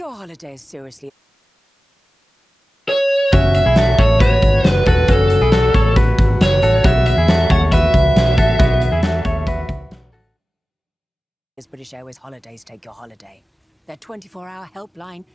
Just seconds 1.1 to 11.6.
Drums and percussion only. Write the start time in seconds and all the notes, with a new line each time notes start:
3.32 kick, closed hi-hat
3.54 closed hi-hat
3.76 snare, closed hi-hat
3.98 kick, closed hi-hat
4.20 kick, closed hi-hat
4.42 kick, closed hi-hat
4.64 snare, closed hi-hat
4.86 kick, closed hi-hat
5.08 kick, closed hi-hat
5.30 closed hi-hat
5.52 snare, closed hi-hat
5.74 kick, closed hi-hat
5.96 kick, closed hi-hat
6.19 kick, closed hi-hat
6.41 snare, closed hi-hat
6.62 closed hi-hat
6.84 kick, closed hi-hat
7.06 closed hi-hat
7.28 snare, closed hi-hat
7.50 kick, snare, closed hi-hat
7.72 kick, closed hi-hat
7.94 kick, closed hi-hat
8.16 snare, closed hi-hat
8.38 kick, closed hi-hat
8.60 kick, closed hi-hat
8.81 closed hi-hat
9.03 snare, closed hi-hat
9.25 kick, closed hi-hat
9.47 kick, closed hi-hat
9.69 kick, closed hi-hat
9.91 snare, closed hi-hat
10.12 open hi-hat